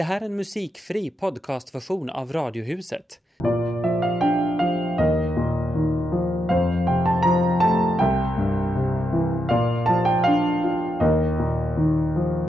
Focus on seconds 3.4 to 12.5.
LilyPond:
<<
  \new Staff \with { instrumentName = "Grand piano" } { \time 4/4 \key bes \lydian \tempo 4 = 80 << { d''8 e''16 f''16 g''8 f''8 ees''4. r8 | f''8 g''16 a''16 bes''8 a''8 g''4. r8 | f''8 a''16 g''16 f''4 ees''4. r8 | } \\ { f'2 bes'2 | c''2 e''2 | d''2 bes'2 | } >> }
  \new Staff \with { instrumentName = "Grand piano" } { \clef bass \time 4/4 \key bes \lydian bes,8 f8 d'8 f8 ees,8 bes,8 ees8 f8 | f,8 c8 f8 a8 c,8 g,8 c8 e8 | bes,8 f8 d'8 f'8 ees,8 bes,8 ees8 f8 | }
>>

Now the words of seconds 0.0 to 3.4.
Det här är en musikfri podcastversion av Radiohuset.